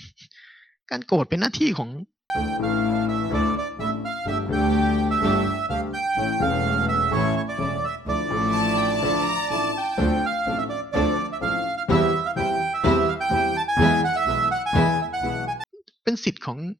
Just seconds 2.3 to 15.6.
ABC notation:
X:1
M:4/4
L:1/16
Q:1/4=126
K:Dm
V:1 name="Violin section"
z16 | z16 | z16 | z4 a2 g a3 b2 a4 |
z16 | z16 | z16 |]
V:2 name="Bandoneon"
g2 f4 e2 d2 d2 e2 f2 | e2 g4- g e4- e f2 g2- | g2 f4 e2 ^c2 c d3 e2 | d12- d2 g2- |
g2 f3 e d2 d3 e f3 f | e3 f g3 e3 f g3 a ^g- | ^g2 ^f e3 f g3 e f3 g a |]
V:3 name="String section"
[A,DE]2 [E,A,D]6 [A,DE]2 z2 [A,DE]2 z2 | [A,DG]2 [A,DG]6 [A,DG]2 z2 [A,DG]2 z2 | [A,^CE]2 [E,A,C]6 [A,CE]2 z2 [A,CE]2 z2 | [F,DE]2 [F,DE]6 [F,DE]2 z2 [F,DE]2 z2 |
[F,CD]2 z2 [F,CD]2 z2 [F,CD]2 z2 [F,CD]2 z2 | [G,CE]2 z2 [G,CE]2 z2 [G,CE]2 z2 [G,CE]2 z2 | [^G,=B,E]2 z2 [G,B,E]2 z2 [G,B,E]2 z2 [G,B,E]2 z2 |]
V:4 name="Grand piano" clef=bass
[D,,D,E,A,DA]2 [A,,,A,,E,A,DA]6 [D,,D,E,A,DA]2 z2 [A,,,A,,E,A,DA]2 z2 | [G,,,G,,G,A,DA]2 [D,,D,G,A,DA]6 [G,,,G,,G,A,DA]2 z2 [D,,D,G,A,DA]2 z2 | [A,,,A,,E,A,^CA]2 [E,,,E,,E,A,CA]6 [A,,,A,,E,A,CA]2 z2 [E,,,E,,E,A,CA]2 z2 | [D,,D,F,DEA]2 [A,,,A,,F,DEA]6 [D,,D,F,DEA]2 z2 [A,,,A,,F,DEA]2 z2 |
[D,,D,F,CDA]2 z2 [A,,,A,,F,CDA]2 z2 [D,,D,F,CDA]2 z2 [A,,,A,,F,CDA]2 z2 | [E,,E,G,CG]2 z2 [E,,E,G,CG]2 z2 [E,,E,G,CG]2 z2 [E,,E,G,CG]2 z2 | [E,,E,^G,=B,^G]2 z2 [=B,,,=B,,E,G,B,G]2 z2 [E,,E,G,B,G]2 z2 [B,,,B,,E,G,B,G]2 z2 |]
V:5 name="Double bass" clef=bass
D,,2 A,,,6 D,,2 z2 A,,,2 z2 | G,,,2 D,,6 G,,,2 z2 D,,2 z2 | A,,,2 E,,,6 A,,,2 z2 E,,,2 z2 | D,,2 A,,,6 z8 |
D,,2 z2 A,,,2 z2 D,,2 z2 A,,,2 z2 | E,,2 z2 E,,2 z2 E,,2 z2 E,,2 z2 | E,,2 z2 =B,,,2 z2 E,,2 z2 B,,,2 z2 |]